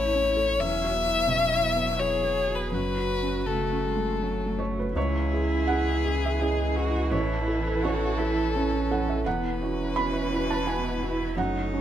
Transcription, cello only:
0, 0, Header, 1, 2, 480
1, 0, Start_track
1, 0, Key_signature, 4, "major"
1, 0, Tempo, 700935
1, 408, Time_signature, 3, 2, 24, 8
1, 1369, Tempo, 734394
1, 4249, Tempo, 707547
1, 7915, End_track
2, 0, Start_track
2, 0, Title_t, "Cello"
2, 0, Program_c, 0, 42
2, 0, Note_on_c, 0, 57, 53
2, 383, Note_off_c, 0, 57, 0
2, 411, Note_on_c, 0, 54, 65
2, 1824, Note_off_c, 0, 54, 0
2, 1851, Note_on_c, 0, 54, 51
2, 2324, Note_off_c, 0, 54, 0
2, 2334, Note_on_c, 0, 57, 49
2, 2572, Note_on_c, 0, 56, 51
2, 2582, Note_off_c, 0, 57, 0
2, 2822, Note_on_c, 0, 54, 49
2, 2831, Note_off_c, 0, 56, 0
2, 3060, Note_on_c, 0, 57, 49
2, 3069, Note_off_c, 0, 54, 0
2, 3286, Note_off_c, 0, 57, 0
2, 3290, Note_on_c, 0, 64, 81
2, 4243, Note_on_c, 0, 68, 64
2, 4253, Note_off_c, 0, 64, 0
2, 4489, Note_on_c, 0, 66, 68
2, 4499, Note_off_c, 0, 68, 0
2, 4726, Note_on_c, 0, 64, 66
2, 4736, Note_off_c, 0, 66, 0
2, 5214, Note_on_c, 0, 66, 67
2, 5224, Note_off_c, 0, 64, 0
2, 5453, Note_on_c, 0, 64, 65
2, 5463, Note_off_c, 0, 66, 0
2, 5688, Note_off_c, 0, 64, 0
2, 5692, Note_on_c, 0, 61, 63
2, 6189, Note_on_c, 0, 59, 59
2, 6199, Note_off_c, 0, 61, 0
2, 6424, Note_on_c, 0, 61, 63
2, 6434, Note_off_c, 0, 59, 0
2, 7137, Note_on_c, 0, 59, 61
2, 7147, Note_off_c, 0, 61, 0
2, 7378, Note_on_c, 0, 64, 64
2, 7388, Note_off_c, 0, 59, 0
2, 7615, Note_on_c, 0, 63, 69
2, 7625, Note_off_c, 0, 64, 0
2, 7915, Note_off_c, 0, 63, 0
2, 7915, End_track
0, 0, End_of_file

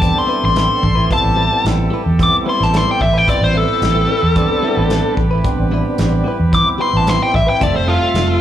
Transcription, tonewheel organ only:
0, 0, Header, 1, 2, 480
1, 0, Start_track
1, 0, Key_signature, 0, "minor"
1, 0, Tempo, 541859
1, 979, Time_signature, 4, 2, 24, 8
1, 7445, End_track
2, 0, Start_track
2, 0, Title_t, "Tonewheel organ"
2, 0, Program_c, 0, 16
2, 10, Note_on_c, 0, 55, 69
2, 12, Note_on_c, 0, 59, 64
2, 22, Note_on_c, 0, 60, 68
2, 23, Note_on_c, 0, 62, 76
2, 757, Note_off_c, 0, 55, 0
2, 759, Note_off_c, 0, 59, 0
2, 764, Note_off_c, 0, 60, 0
2, 764, Note_off_c, 0, 62, 0
2, 982, Note_on_c, 0, 55, 68
2, 987, Note_on_c, 0, 59, 58
2, 992, Note_on_c, 0, 60, 68
2, 995, Note_on_c, 0, 64, 77
2, 1724, Note_off_c, 0, 55, 0
2, 1726, Note_off_c, 0, 59, 0
2, 1729, Note_off_c, 0, 60, 0
2, 1730, Note_off_c, 0, 64, 0
2, 1942, Note_on_c, 0, 55, 71
2, 1948, Note_on_c, 0, 59, 68
2, 1951, Note_on_c, 0, 60, 65
2, 1953, Note_on_c, 0, 64, 79
2, 2684, Note_off_c, 0, 55, 0
2, 2687, Note_off_c, 0, 59, 0
2, 2688, Note_off_c, 0, 60, 0
2, 2689, Note_off_c, 0, 64, 0
2, 2902, Note_on_c, 0, 59, 69
2, 2904, Note_on_c, 0, 55, 71
2, 2907, Note_on_c, 0, 60, 64
2, 2910, Note_on_c, 0, 64, 74
2, 3644, Note_off_c, 0, 59, 0
2, 3645, Note_off_c, 0, 55, 0
2, 3647, Note_off_c, 0, 60, 0
2, 3648, Note_off_c, 0, 64, 0
2, 3854, Note_on_c, 0, 55, 83
2, 3860, Note_on_c, 0, 59, 83
2, 3868, Note_on_c, 0, 60, 74
2, 3868, Note_on_c, 0, 62, 96
2, 4600, Note_off_c, 0, 55, 0
2, 4603, Note_off_c, 0, 59, 0
2, 4608, Note_off_c, 0, 60, 0
2, 4608, Note_off_c, 0, 62, 0
2, 4816, Note_on_c, 0, 55, 83
2, 4817, Note_on_c, 0, 59, 72
2, 4819, Note_on_c, 0, 60, 79
2, 4827, Note_on_c, 0, 62, 88
2, 5562, Note_off_c, 0, 55, 0
2, 5562, Note_off_c, 0, 59, 0
2, 5563, Note_off_c, 0, 60, 0
2, 5567, Note_off_c, 0, 62, 0
2, 5773, Note_on_c, 0, 55, 76
2, 5776, Note_on_c, 0, 59, 64
2, 5780, Note_on_c, 0, 60, 64
2, 5787, Note_on_c, 0, 64, 78
2, 6520, Note_off_c, 0, 55, 0
2, 6522, Note_off_c, 0, 59, 0
2, 6524, Note_off_c, 0, 60, 0
2, 6527, Note_off_c, 0, 64, 0
2, 6732, Note_on_c, 0, 55, 68
2, 6737, Note_on_c, 0, 57, 65
2, 6741, Note_on_c, 0, 60, 61
2, 6743, Note_on_c, 0, 76, 76
2, 7445, Note_off_c, 0, 55, 0
2, 7445, Note_off_c, 0, 57, 0
2, 7445, Note_off_c, 0, 60, 0
2, 7445, Note_off_c, 0, 76, 0
2, 7445, End_track
0, 0, End_of_file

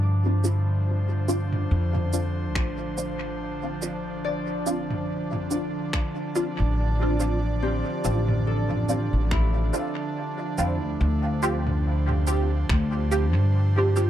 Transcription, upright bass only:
0, 0, Header, 1, 2, 480
1, 0, Start_track
1, 0, Key_signature, -1, "minor"
1, 0, Tempo, 845070
1, 490, Time_signature, 4, 2, 24, 8
1, 8007, End_track
2, 0, Start_track
2, 0, Title_t, "Upright bass"
2, 0, Program_c, 0, 32
2, 0, Note_on_c, 0, 43, 83
2, 950, Note_off_c, 0, 43, 0
2, 972, Note_on_c, 0, 41, 84
2, 1452, Note_off_c, 0, 41, 0
2, 1452, Note_on_c, 0, 33, 89
2, 3481, Note_off_c, 0, 33, 0
2, 3746, Note_on_c, 0, 33, 82
2, 4440, Note_off_c, 0, 33, 0
2, 4571, Note_on_c, 0, 33, 79
2, 5160, Note_off_c, 0, 33, 0
2, 5186, Note_on_c, 0, 33, 77
2, 5510, Note_off_c, 0, 33, 0
2, 6011, Note_on_c, 0, 41, 87
2, 6147, Note_off_c, 0, 41, 0
2, 6147, Note_on_c, 0, 38, 98
2, 6238, Note_off_c, 0, 38, 0
2, 6251, Note_on_c, 0, 38, 99
2, 7190, Note_off_c, 0, 38, 0
2, 7210, Note_on_c, 0, 38, 96
2, 7586, Note_off_c, 0, 38, 0
2, 7586, Note_on_c, 0, 43, 82
2, 8007, Note_off_c, 0, 43, 0
2, 8007, End_track
0, 0, End_of_file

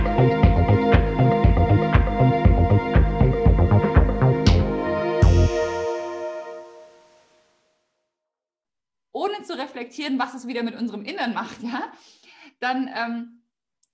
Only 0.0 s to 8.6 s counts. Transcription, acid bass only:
0, 0, Header, 1, 2, 480
1, 0, Start_track
1, 0, Key_signature, -4, "minor"
1, 0, Tempo, 504202
1, 411, Time_signature, 4, 2, 24, 8
1, 8227, End_track
2, 0, Start_track
2, 0, Title_t, "Acid bass"
2, 0, Program_c, 0, 38
2, 170, Note_on_c, 0, 48, 77
2, 271, Note_off_c, 0, 48, 0
2, 410, Note_on_c, 0, 41, 85
2, 477, Note_off_c, 0, 41, 0
2, 532, Note_on_c, 0, 41, 79
2, 597, Note_off_c, 0, 41, 0
2, 651, Note_on_c, 0, 44, 76
2, 718, Note_off_c, 0, 44, 0
2, 891, Note_on_c, 0, 39, 85
2, 958, Note_off_c, 0, 39, 0
2, 1131, Note_on_c, 0, 48, 77
2, 1231, Note_off_c, 0, 48, 0
2, 1371, Note_on_c, 0, 41, 85
2, 1438, Note_off_c, 0, 41, 0
2, 1493, Note_on_c, 0, 41, 76
2, 1558, Note_off_c, 0, 41, 0
2, 1611, Note_on_c, 0, 44, 82
2, 1678, Note_off_c, 0, 44, 0
2, 1851, Note_on_c, 0, 39, 86
2, 1918, Note_off_c, 0, 39, 0
2, 2092, Note_on_c, 0, 48, 78
2, 2192, Note_off_c, 0, 48, 0
2, 2332, Note_on_c, 0, 41, 85
2, 2398, Note_off_c, 0, 41, 0
2, 2453, Note_on_c, 0, 41, 79
2, 2518, Note_off_c, 0, 41, 0
2, 2572, Note_on_c, 0, 44, 76
2, 2638, Note_off_c, 0, 44, 0
2, 2811, Note_on_c, 0, 39, 85
2, 2878, Note_off_c, 0, 39, 0
2, 3052, Note_on_c, 0, 48, 75
2, 3152, Note_off_c, 0, 48, 0
2, 3292, Note_on_c, 0, 41, 87
2, 3358, Note_off_c, 0, 41, 0
2, 3413, Note_on_c, 0, 41, 77
2, 3478, Note_off_c, 0, 41, 0
2, 3532, Note_on_c, 0, 44, 80
2, 3598, Note_off_c, 0, 44, 0
2, 3772, Note_on_c, 0, 39, 83
2, 3838, Note_off_c, 0, 39, 0
2, 4012, Note_on_c, 0, 48, 75
2, 4112, Note_off_c, 0, 48, 0
2, 4251, Note_on_c, 0, 41, 95
2, 4386, Note_off_c, 0, 41, 0
2, 4972, Note_on_c, 0, 41, 92
2, 5194, Note_off_c, 0, 41, 0
2, 8227, End_track
0, 0, End_of_file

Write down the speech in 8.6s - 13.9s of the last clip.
ohne zu reflektieren, was es wieder mit unserem Innern macht, ja, dann, ähm,